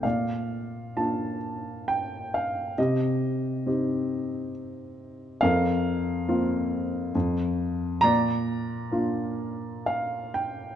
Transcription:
upright piano
0.03 A#2 D5 F5
0.96 A#3 D4 F4 A5
1.88 G5
2.34 F5
2.78 C3 G4 D#5
3.66 C4 D#4 G4
5.41 F2 A#4 F5
6.28 A#3 C4 F4
7.15 F2
8.01 A#2 D5 A#5
8.92 A#3 D4 F4
9.86 F5
10.34 G5

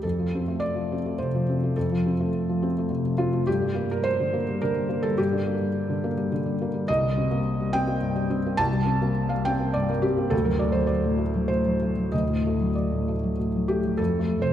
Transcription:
felt piano
0.03 F2 A4
0.19 F3
0.35 C4
0.48 A3
0.60 D5
0.76 F3
0.92 C4
1.06 A3
1.19 C3 C5
1.34 F3
1.49 C4
1.63 A3
1.76 F2 A4
1.92 F3
2.06 C4
2.20 A3
2.49 F3
2.63 C4
2.78 A3
2.90 C3
3.05 F3
3.18 C4 F4
3.33 A3
3.47 G2 G4
3.61 G3
3.75 A#3
3.91 G3 A#4
4.04 C5
4.20 D3
4.33 A#3
4.49 G3
4.62 D3 A#4
4.75 G3
4.89 A#3
5.03 G3 A4
5.18 G2 G4
5.33 D3
5.46 A#3
5.61 G3
5.90 D3
6.04 A#3
6.17 G3
6.32 D3
6.46 G3
6.62 A#3
6.74 G3
6.88 C2 D#5
7.03 G3
7.17 C4
7.31 A#3
7.60 G3
7.73 C4 G5
7.87 A#3
8.02 G2
8.15 G3
8.30 C4
8.46 A#3
8.57 C2 A5
8.73 G3
8.86 C4
9.02 A#3
9.29 G3 F5
9.45 C4 G5
9.60 A#3
9.74 G2 D5
9.90 G3 A#4
10.02 C4 G4
10.18 A#3
10.30 D2 A4
10.45 F#3 A#4
10.59 A3 D5
10.72 F#3 C5
10.87 D5
11.04 A2
11.18 A3
11.35 F#3
11.48 A2 C5
11.66 F#3
11.83 A3
11.97 F#3
12.12 D2 D#5
12.29 A2
12.47 A3
12.61 F#3
12.75 D5
12.92 A2
13.08 A3
13.23 F#3
13.39 A2
13.56 F#3
13.68 A3 G4
13.85 F#3
13.97 F2 A4
14.19 A3
14.40 C3 C5

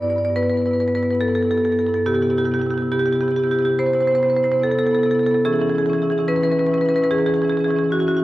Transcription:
marimba
0.01 G2 B3 D5
0.05 B3 E4
0.10 G2 E4 D5
0.16 G2 B3 D5
0.21 B3 E4 D5
0.29 G2 E4
0.36 G2 B3 E4 B4
0.43 G2 B3 E4 B4
0.50 B3 E4 B4
0.56 G2 E4 B4
0.62 B3
0.66 G2 E4 B4
0.71 B3 E4 B4
0.76 G2
0.80 B3 E4 B4
0.86 G2 B3 B4
0.90 E4
0.95 G2 B3 E4 B4
1.03 G2 B3 E4 B4
1.11 G2 B3 E4 B4
1.21 G2 B3 E4 A4
1.28 B3 E4 A4
1.32 G2 A4
1.38 G2 B3 E4
1.43 E4 A4
1.47 G2 B3 A4
1.52 B3 E4
1.58 G2 E4 A4
1.64 B3 E4 A4
1.70 G2 B3 A4
1.75 E4
1.79 G2 B3 E4 A4
1.87 G2 B3 E4 A4
1.94 G2 B3 E4 A4
2.06 C3 B3 E4 G4
2.14 C3 B3 E4 G4
2.22 C3 B3 E4 G4
2.30 C3 B3 E4 G4
2.37 B3 E4 G4
2.42 C3 E4 G4
2.47 B3
2.51 C3 B3 E4 G4
2.59 C3 B3 E4 G4
2.66 C3 B3 E4
2.70 E4 G4
2.77 C3 B3 G4
2.82 E4
2.91 C3 B3 E4 G4
2.99 C3 B3 E4 G4
3.05 B3 E4 G4
3.11 C3 B3 G4
3.15 E4
3.20 C3 B3 E4 G4
3.28 C3 B3 E4 G4
3.36 B3 E4 G4
3.42 C3 B3 G4
3.47 E4
3.51 C3 B3 E4 G4
3.59 C3 B3 E4 G4
3.65 B3 G4
3.69 C3 E4
3.78 C3 B3 E4 C5
3.86 C3 B3 E4 C5
3.93 C3 B3 E4 C5
4.00 E4 C5
4.05 C3 B3 C5
4.11 B3 E4
4.15 C3 E4 C5
4.20 B3 C5
4.25 C3 B3 E4
4.30 C3 C5
4.35 B3 E4 C5
4.43 C3 B3 E4 C5
4.51 C3 B3 E4 C5
4.59 C3 B3 E4 A4
4.67 C3 B3 E4 A4
4.75 B3 E4 A4
4.79 C3 E4
4.85 C3 B3 A4
4.91 B3 E4 A4
4.97 C3 B3 E4
5.03 C3 E4 A4
5.07 B3 A4
5.14 C3 B3 E4
5.19 B3 E4 A4
5.25 C3 A4
5.31 C3 B3 E4 A4
5.45 E3 C#4 E4 G#4
5.52 E3 C#4 E4 G#4
5.59 E3 C#4 E4 G#4
5.67 E3 C#4 E4 G#4
5.74 E3 C#4 E4 G#4
5.81 C#4 E4
5.86 E3 C#4 E4 G#4
5.93 E3 E4 G#4
5.98 C#4 G#4
6.03 E3 C#4 E4
6.10 E3 C#4 E4 G#4
6.18 E3 C#4 E4 G#4
6.28 E3 C#4 E4 B4
6.36 E3 C#4 E4 B4
6.42 E3 C#4 E4 B4
6.49 E3 C#4 E4 B4
6.57 E3 C#4 E4 B4
6.64 C#4 E4 B4
6.69 E3 E4
6.74 C#4 B4
6.78 E3 C#4 E4 B4
6.86 E3 C#4 E4 B4
6.94 E3 C#4 E4 B4
7.02 E3 E4 B4
7.11 E3 C#4 E4 G#4
7.18 E3 C#4 E4 G#4
7.26 E3 C#4 E4 G#4
7.34 C#4 E4 G#4
7.38 E3 G#4
7.43 C#4 E4
7.48 E3 G#4
7.52 C#4 E4
7.57 E3 C#4 E4 G#4
7.64 E3 C#4 G#4
7.69 E4 G#4
7.75 E3 C#4 E4 G#4
7.84 E3 C#4 E4
7.91 E3 C#4 E4 F#4
7.99 E3 C#4 E4 F#4
8.07 E3 C#4 E4 F#4
8.15 C#4 E4 F#4
8.20 E3

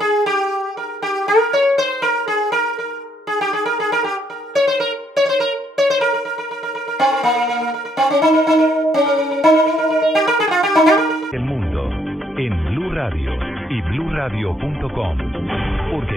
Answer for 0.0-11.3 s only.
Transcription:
sitar
0.00 G#4
0.26 G4
0.77 A#4
1.02 G4
1.28 A#4
1.53 C#5
1.78 C5
2.02 A#4
2.28 G#4
2.52 A#4
2.79 A#4
3.27 G#4
3.41 G4
3.53 G#4
3.66 A#4
3.80 G#4
3.92 A#4
4.04 G4
4.30 A#4
4.55 C#5
4.67 C5
4.80 A#4
5.16 C#5
5.25 C5 C#5
5.40 A#4
5.78 C#5
5.90 C5
6.00 A#4
6.14 A#4
6.25 A#4
6.38 A#4
6.51 A#4
6.63 A#4
6.75 A#4
6.88 A#4
7.00 C4
7.12 A#4
7.23 A#3
7.36 A#4
7.49 A#4
7.61 A#4
7.74 A#4
7.85 A#4
7.97 C4
8.10 C#4
8.22 D#4
8.33 A#4
8.47 D#4
8.59 A#4
8.94 C#4
9.06 A#4
9.18 A#4
9.31 A#4
9.44 D#4
9.54 A#4
9.66 A#4
9.78 A#4
9.90 A#4
10.02 A#4
10.15 G4
10.27 A#4
10.40 G#4
10.48 F4 G4
10.63 G4
10.75 D#4
10.86 G4
10.98 A#4
11.10 A#4
11.22 A#4

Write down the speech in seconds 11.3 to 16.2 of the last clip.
el mundo en Blue Radio y bluradio.com, porque